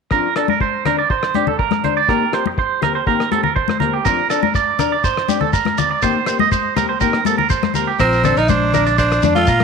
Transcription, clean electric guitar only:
0.12 A#4
0.37 A4
0.50 A#4
0.61 C5
0.86 A#4
0.99 D5
1.11 C5
1.35 G4
1.48 A4
1.59 A#4
1.84 C5
1.97 D5
2.09 A#4
2.34 C5
2.47 muted clean electric guitar stroke
2.59 C5
2.83 A#4
2.95 C5
3.07 A#4
3.32 A4
3.44 A#4
3.56 C5
3.80 A#4
3.93 G4
4.05 A#4
4.30 A4
4.43 A#4
4.55 D5
4.80 A#4
4.92 D5
5.04 C5
5.29 G4
5.41 A4
5.53 A#4
5.78 D5
5.91 D5
6.03 C5
6.27 C5
6.40 D#5
6.52 C5
6.77 A#4
6.89 C5
7.01 A#4
7.26 A4
7.38 A#4
7.50 C5
7.75 A#4
7.87 G4
8.00 A#4
8.25 A4
8.37 A#4
8.50 C5
8.75 A#4
8.86 D5
8.98 C5
9.23 D4
9.36 A4
9.48 A#4

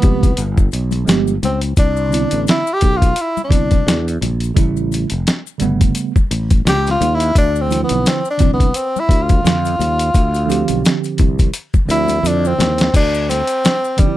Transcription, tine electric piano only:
Already playing: C3 G3 E4 F4
0.00 F3 G#3 B3 G4
1.05 F3 G#3 B3
1.09 G4
2.09 D3 B3 C4
2.13 E4
3.49 D3 B3 C4
3.53 E4
4.54 C#3 G3 A3 E4
5.58 C#3 G3 A3
5.62 B3
7.68 D3 E3 C4 E4
7.76 F3
8.38 D3 F3 C4 D4
9.42 D3 F3 C4 F4
10.46 D3 F3 C4 G4
11.86 D3 F3 C4 E4
13.97 D3 F3 C4 D4
14.07 E4

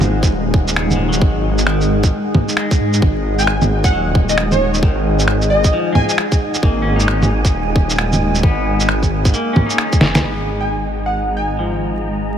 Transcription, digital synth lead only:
3.39 G#5
3.84 F#5
4.29 D#5
4.52 C#5
5.50 D#5
5.95 G#5
6.09 G#5
10.61 G#5
11.06 F#5
11.37 G#5

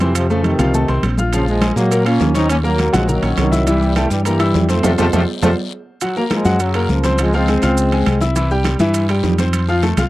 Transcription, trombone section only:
0.01 C3 E3
0.15 C3 F3
0.30 C#3 F3
0.44 C3 D#3
1.33 C#3 F3
1.48 F3 G#3
1.76 F#3 A#3
2.05 A#3 C#4
2.35 C4 D#4
2.50 A#3 C#4
2.65 F#3 A#3
2.94 F3 G#3
3.10 D#3 F#3
3.39 D#3 F#3
3.68 E3 G3
3.97 E3 A3
4.10 E3 G3
4.25 E3 G3
4.70 F3 A3
4.84 C3 F3 A3
4.99 C3 F3 A3
5.14 C3 F3 A3
5.42 C3 F3 A3
6.18 F#3 A#3
6.32 F3 G#3
6.62 C#3 F#3
6.91 C#3 F3
7.21 F3 G#3
7.34 G#3 C4

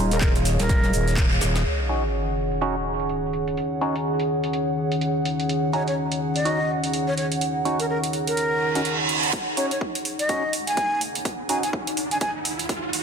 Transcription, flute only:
0.12 A#4
0.22 A#4
0.60 A#4
5.73 C#5
5.87 C#5
6.35 D#5
7.08 C#5
7.17 C#5
7.80 A#4
7.89 A#4
8.28 A#4
9.57 C#5
9.71 C#5
10.19 D#5
10.67 G#5
11.49 G#5
11.63 G#5
12.11 G#5
12.21 G#5

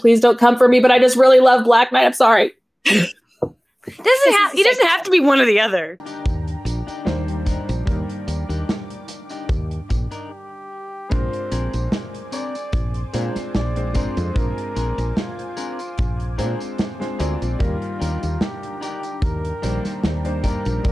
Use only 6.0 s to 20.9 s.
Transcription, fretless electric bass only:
6.26 D#2
6.65 A#1
6.88 muted fretless electric bass stroke
7.06 D#2
7.69 A#1
7.87 D#2
8.28 D#2
8.49 D#2
9.49 D#2
9.90 A#1
11.12 A#1
11.52 A#1
11.74 A#1
12.73 A#1
13.14 A#2
13.36 muted fretless electric bass stroke
13.55 A#1
14.17 F2
14.36 A#1
14.76 A#1
14.98 A#1
15.99 A#1
16.39 A#2
17.20 D2
17.42 A#1
17.60 D#2
18.01 D#2
18.23 D#2
19.22 D#2
19.64 A#1
19.85 muted fretless electric bass stroke
20.04 D#2
20.66 A#1
20.85 D#2

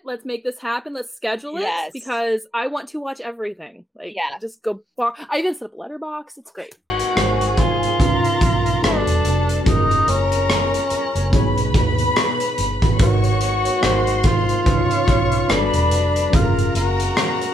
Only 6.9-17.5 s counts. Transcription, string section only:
Already playing: F#4 F#5
7.17 G#4 G#5
7.99 A#4 A#5
8.83 A4 A5
9.66 A#4 A#5
11.34 B4 B5
13.00 C#5 C#6
13.83 C5 C6
14.67 C#5 C#6
15.50 B4 B5
16.33 A#4 A#5

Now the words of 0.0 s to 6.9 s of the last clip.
Let's make this happen. Let's schedule it Yes. because I want to watch everything. Like, Yeah. just go. Far. I even set up Letterboxd. It's great.